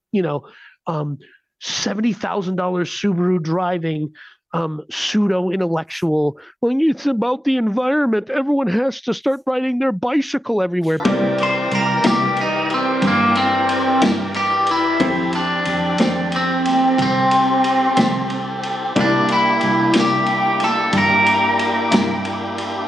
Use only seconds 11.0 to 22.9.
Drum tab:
RD |xxxxxxxxxxxx|xxxxxxxxxxxx|xxxxxxxxxxxx|
SD |---o-----o--|---o-o---o--|---o-o---o--|
BD |o-----o-----|o-----o-----|o-----o-----|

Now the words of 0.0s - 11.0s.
you know um, $70000 subaru driving um, pseudo intellectual. When it's about the environment, everyone has to start riding their bicycle everywhere.